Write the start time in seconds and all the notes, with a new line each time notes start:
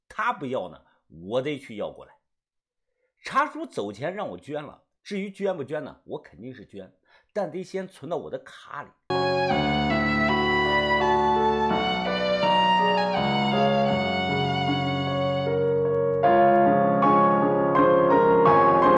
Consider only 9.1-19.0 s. Already playing: F#2 C#3 C#4 F#4 C#5 G#5
9.15 C#5
9.50 D2 F#5
9.90 A2 E5
10.29 F#4 B5
10.66 D5
11.00 F#4 A5
11.36 A4
11.70 B1 F#5
12.07 B4 D5
12.43 B1 A#5
12.79 G#4 D5
12.98 G#5
13.15 C#2 F#5
13.51 G#4 C#5 F5
13.89 F#2 F#5
14.29 C#3
14.68 C#4
15.07 C#5
15.46 A#4
15.85 C#5
16.23 C#2 F4 C#5 F5
16.65 F3 G#3 C#4
17.02 F3 G#3 C#4 C#5 G#5 C#6
17.41 F3 G#3 C#4
17.75 F3 G#3 C#4 C5 C6
18.10 F3 G#3 C#4 A#4 A#5
18.45 F1 F2 C#5 G#5 C#6
18.82 F3 G#3 C#4 C5 C6